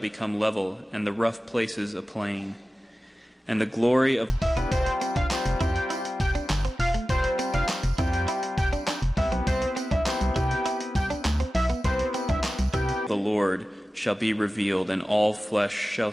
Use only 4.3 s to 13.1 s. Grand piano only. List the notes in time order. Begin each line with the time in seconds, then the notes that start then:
4.56 B3 D4 E4 G4 B4
4.71 G3 C4 F4 G4 C5
5.31 G3 C4 F4 G4 C5
5.60 G3 C4 F4 G4 C5
7.09 G3 C4 F4 G4 C5
7.98 G3 C4 F4 G4 C5
9.17 B3 C4 E4 G4 B4
10.06 B3 C4 E4 G4 C5
10.36 B3 C4 E4 G4 B4
11.84 B3 C4 E4 G4 B4
12.73 B3 C4 E4 G4 B4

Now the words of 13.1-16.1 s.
the Lord shall be revealed, and all flesh shall